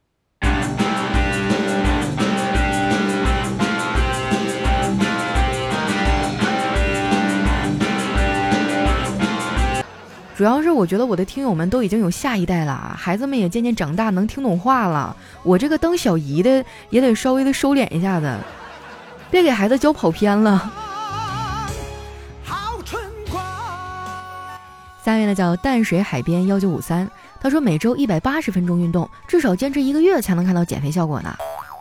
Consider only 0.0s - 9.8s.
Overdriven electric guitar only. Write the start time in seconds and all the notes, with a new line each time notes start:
0.42 G2 D3 G3
0.61 G2 D3
0.78 C3 G3 C4
1.12 G3 D4 G4
1.82 G2 D3 G3
2.02 G2 D3
2.17 C3 G3 C4
2.53 G3 D4 G4
3.24 C3 G3 C4
3.41 C3 G3
3.59 F3 C4 F4
3.95 C4 G4 C5
4.65 C3 G3 C4
4.82 C3 G3
5.00 F3 C4 F4
5.35 C4 G4 C5
5.70 D#3 A#3 D#4
5.88 G3 D4 G4
6.04 G2 D3 G3
6.23 G2 D3
6.38 C3 G3 C4
6.73 G3 D4 G4
7.44 G2 D3 G3
7.63 G2 D3
7.80 C3 G3 C4
8.14 G3 D4 G4
8.85 C3 G3 C4
9.03 C3 G3
9.19 F3 C4 F4
9.55 C4 G4 C5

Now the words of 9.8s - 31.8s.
主要是我觉得我的听友们都已经有下一代了，孩子们也渐渐长大，能听懂话了。我这个当小姨的也得稍微的收敛一下子，别给孩子教跑偏了。下面呢叫淡水海边幺九五三，他说每周一百八十分钟运动，至少坚持一个月才能看到减肥效果呢。